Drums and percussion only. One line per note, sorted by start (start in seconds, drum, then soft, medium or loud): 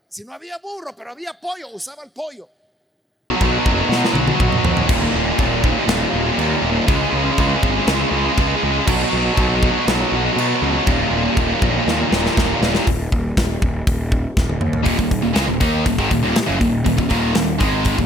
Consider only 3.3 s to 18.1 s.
3.41 kick medium
3.41 china medium
3.66 kick medium
3.92 snare medium
4.05 snare medium
4.15 high tom medium
4.28 high tom medium
4.40 kick medium
4.40 mid tom medium
4.52 mid tom medium
4.65 floor tom loud
4.77 floor tom medium
4.89 kick loud
4.89 crash loud
4.89 china medium
5.38 kick medium
5.38 china medium
5.64 kick medium
5.89 snare loud
5.89 china medium
6.39 china medium
6.88 kick loud
6.88 china medium
7.38 kick medium
7.38 china medium
7.63 kick loud
7.87 snare loud
7.87 china medium
8.37 kick medium
8.37 china medium
8.88 kick loud
8.88 china medium
8.88 crash loud
9.37 kick medium
9.37 china medium
9.63 kick medium
9.88 snare loud
9.88 china medium
10.38 china medium
10.87 kick loud
10.87 china medium
11.37 kick medium
11.37 china medium
11.62 kick loud
11.88 snare medium
12.13 snare medium
12.26 snare medium
12.37 kick loud
12.37 snare loud
12.63 snare loud
12.75 snare medium
12.87 kick loud
12.87 open hi-hat medium
13.12 kick medium
13.37 kick loud
13.37 snare loud
13.37 open hi-hat medium
13.62 kick medium
13.87 kick loud
13.87 open hi-hat medium
14.12 kick medium
14.37 kick loud
14.37 snare medium
14.49 high tom medium
14.61 mid tom medium
14.73 floor tom medium
14.86 kick loud
14.86 open hi-hat medium
14.99 kick medium
15.11 kick medium
15.11 open hi-hat medium
15.36 snare loud
15.36 open hi-hat medium
15.60 kick medium
15.60 open hi-hat medium
15.86 kick loud
15.86 open hi-hat medium
15.99 kick medium
16.11 kick medium
16.11 open hi-hat medium
16.36 snare loud
16.36 open hi-hat medium
16.61 kick medium
16.61 open hi-hat medium
16.86 kick loud
16.86 open hi-hat medium
16.98 kick medium
17.10 kick medium
17.10 open hi-hat medium
17.35 snare loud
17.35 open hi-hat medium
17.60 kick medium
17.60 open hi-hat medium
17.85 kick loud
17.85 open hi-hat medium
17.98 kick medium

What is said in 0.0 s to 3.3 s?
Si no había burro, pero había pollo, usaba el pollo.